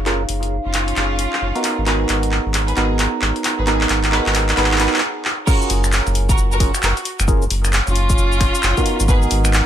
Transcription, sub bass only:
Already playing: F#1
0.29 F#1
0.65 F#1
0.96 F#1
1.41 F#1
1.78 G#1
2.09 G#1
2.46 G#1
2.77 G#1
3.22 G#1
3.58 G#1
3.89 G#1
4.26 G#1
4.57 G#1
5.70 F#1
6.07 F#1
6.38 F#1
6.83 F#1
7.19 F#1
7.50 F#1
7.87 F#1
8.18 F#1
8.63 F#1
9.00 G#1
9.31 G#1

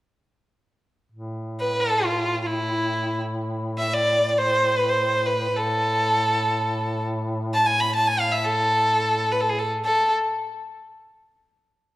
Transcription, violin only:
1.60 B4
1.80 A4
2.05 F4
2.42 F4
2.46 E4
3.78 E5
3.93 D5
4.28 D5
4.38 C5
4.78 B4
4.89 C5
5.26 B4
5.57 A4
7.54 A5
7.66 G#5
7.80 B5
7.96 A5
8.08 G#5
8.20 F5
8.32 E5
8.44 A4
9.32 B4
9.40 A4
9.49 G#4
9.59 A4
9.85 A4

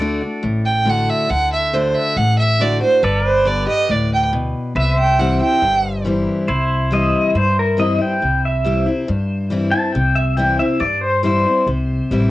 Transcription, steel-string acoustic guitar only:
0.00 D3 A3 D4 F#4
0.21 D4 F#4
0.43 A2
0.85 D3 A3 D4 F#4
1.29 D3
1.73 D3 A3 D4 F#4
2.18 A2
2.60 D3 A3 D4 F#4
2.81 D4 F#4
3.03 G2
3.45 D3 G3 B3 G4
3.67 B3 G4
3.89 A2
4.33 B2
4.76 C3
5.19 E3 G3 C4 E4
5.41 C4 E4
5.62 G2
6.05 E3 G3 C4 E4
6.48 C3
6.91 E3 G3 C4 E4
7.35 G2
7.77 E3 G3 C4 E4
7.98 C4 E4
8.22 C3
8.64 E3 G3 C4 E4
8.86 C4 E4
9.08 G2
9.50 E3 G3 C4 E4
9.73 C4 E4
9.95 C3
10.37 E3 G3 C4 E4
10.59 C4 E4
10.80 G2
11.23 E3 G3 C4 E4
11.46 C4 E4
11.67 C3
12.11 E3 G3 C4 E4

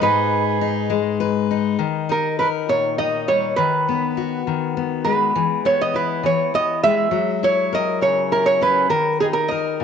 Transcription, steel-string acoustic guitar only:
0.01 G#2 D#4
0.61 D#4
0.90 G#3
1.20 B4
1.51 D#4
1.79 D#3
2.09 D#4
2.40 A#4
2.69 A#2
2.99 D#4
3.28 G3
3.58 D#3
3.89 B3
4.17 F#4
4.47 D#3
4.77 B3
5.05 G#3
5.35 E3
5.65 B3
5.94 E4
6.23 E3
6.54 B3
6.83 G#3
7.11 F#3
7.43 E4
7.73 A#4
8.01 C#3
8.32 E4
8.61 C#4
8.89 D#3
9.22 D#4
9.51 A#4
9.80 A#2

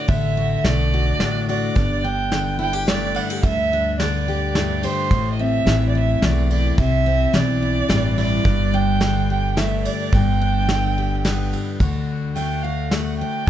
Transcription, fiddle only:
Already playing: D5
0.09 E5
0.64 D5
1.49 D5
2.04 G5
2.61 G5
2.89 D5
3.16 F#5
3.44 E5
3.99 D5
4.84 C5
5.32 D#5
5.40 E5
5.89 D5
5.97 E5
6.24 D5
6.52 D5
6.80 E5
7.35 D5
8.19 D5
8.74 G5
9.30 G5
9.58 E5
9.85 D5
10.14 G5
12.35 G5
12.63 F5
12.92 F#5
13.19 G5
13.46 A5

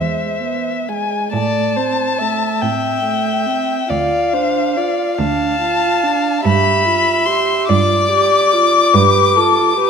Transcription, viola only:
Already playing: G#3
0.42 B3
0.88 G#3
1.32 A3
1.76 C4
2.20 A3
2.63 C4
3.05 A3
3.47 C4
3.89 F4
4.33 D4
4.76 F4
5.19 D4
5.61 F4
6.03 D4
6.45 G4
6.85 F4
7.26 G4
7.68 F4
8.11 G4
8.53 F4
8.94 G4
9.36 F4
9.77 G4

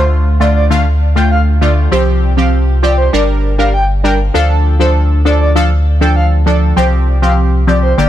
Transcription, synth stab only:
Already playing: D3 A3 F4
0.40 D3 A3 F4
0.70 D3 A3 F4
1.16 D3 A3 F4
1.61 D3 A3 F4
1.91 F3 C4 G4
2.37 F3 C4 G4
2.83 F3 C4 G4
3.13 G3 D4 A#4
3.58 G3 D4 A#4
4.04 G3 D4 A#4
4.34 F3 D4 A4
4.79 F3 D4 A4
5.25 F3 D4 A4
5.55 F3 D4 A4
6.01 F3 D4 A4
6.46 F3 D4 A4
6.76 F3 C4 G4
7.22 F3 C4 G4
7.67 F3 C4 G4
7.98 D3 A#3 G4

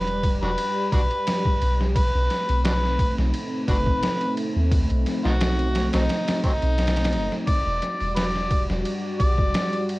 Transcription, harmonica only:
Already playing: B4
0.42 D4 F#4 B4
0.93 D4 F#4 B4
1.96 B4
2.65 D4 F#4 B4
3.69 D4 F#4 B4
5.25 B3 D#4 F#4
5.94 F#3 C4 D#4
6.45 F#3 C4 D#4
7.48 D5
8.16 B4 D5
9.20 D5

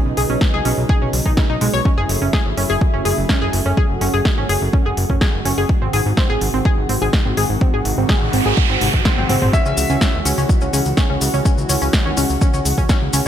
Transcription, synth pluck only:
0.17 G#4
0.30 C#4
0.54 G#4
0.65 C#4
0.89 G#4
1.02 C#4
1.26 D#4
1.37 C#3
1.50 D#4
1.61 G#3
1.74 C#5
1.85 C#4
1.98 G#4
2.22 C#4
2.33 G#4
2.57 C#4
2.70 G#4
2.94 C#4
3.05 G#4
3.29 C#4
3.42 G#4
3.66 C#4
3.77 G#4
4.01 C#4
4.14 G#4
4.38 C#4
4.49 G#4
4.73 C#4
4.86 G#4
5.10 C#4
5.21 G#4
5.45 C#4
5.58 G#4
5.82 C4
5.93 G#4
6.17 C4
6.30 G#4
6.54 C4
6.65 G#4
6.89 C4
7.02 G#4
7.26 C4
7.37 G#4
7.61 C4
7.74 G#4
7.98 C4
8.09 G#4
8.33 C4
8.46 G#4
8.70 C4
8.81 C3
9.06 C4
9.18 C4
9.29 C4
9.42 C4
9.53 C#4
9.66 C#4
9.90 C#4
10.02 C#4
10.25 C#4
10.38 C#4
10.62 C#4
10.73 C#4
10.97 C#4
11.10 C#4
11.34 C#4
11.45 C#4
11.69 C#4
11.82 C#4
12.06 C#4
12.17 C#4
12.41 C#4
12.54 C#4
12.78 C#4
12.89 C#4
13.13 C#4

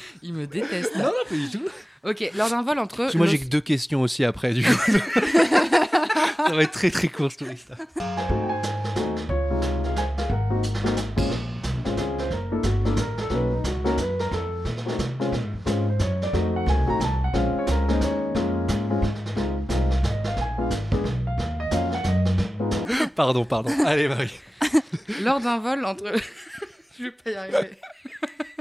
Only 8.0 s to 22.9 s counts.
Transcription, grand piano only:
Already playing: G#4 F5
8.17 C5 G#5
8.29 A3 C4 D#4 F#4
8.42 G5
8.49 C5 G#5
8.95 A3 C4 D#4 F#4
9.29 F4 C#5
9.50 C3 G#3 D#4 F4
9.86 G#4 F5
9.98 C5 G#5
10.18 G#4 F5
10.31 A#4 F#5
10.50 A#3 C4 D#4 F#4
10.84 A#3 C4 D#4 F#4
11.16 A#2 G#3 C4 C#4 F4
11.84 G#3 C4 C#4 F4
11.99 G#4
12.20 C5
12.33 A#4
12.51 A#3 D4 E4 A4
12.65 F#4
12.84 A#3 D4 E4 A4
13.00 A#4
13.21 A4
13.30 A#3 C#4 D#4 F#4 B4
13.53 D#4
13.67 F#4
13.84 A#3 C#4 D#4 F#4 A#4
14.01 B4
14.20 A#4
14.34 A4
14.86 A3 C4 D#4 F#4
15.20 G#3 C4 C#4 F4
15.65 G#3 C4 C#4 F4
15.90 C5
16.02 C#5
16.23 D5
16.33 A3 C4 D#4 F#4 D#5
16.56 F#5
16.69 G#5
16.86 A3 C4 D#4 F#4 A#5
17.04 A5
17.24 F#5
17.33 G#3 C4 C#4 F4 F5
17.59 C#5
17.71 A#4
17.88 G#3 A#3 C#4 D#4 C5
18.04 C#5
18.35 G#3 A#3 C#4 F4
18.90 G#3 C4 C#4 F4
19.35 G#3 C4 D#4 F4
19.69 G#3 C4 D#4 F4 F5
20.07 D#5
20.28 F5
20.41 G#5
20.58 G#3 B3 D4 F4 F5
20.92 G#3 B3 D4 G#4
21.27 F5
21.60 D#5
21.71 F#3 A#3 C#4 F4 F5
21.90 F5
21.95 F#5
22.08 D#5
22.59 G#3 B3 D#4 F4

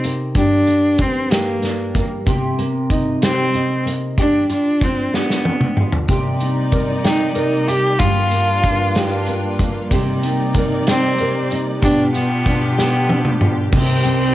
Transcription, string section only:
6.09 C3 G3 A#3 D#4 D5
8.00 G2 G3 D4 F4
9.91 C3 D#4 D5
11.83 B2 B3 D4 F4 G4
13.74 C2 C3 D#3 G3 G4

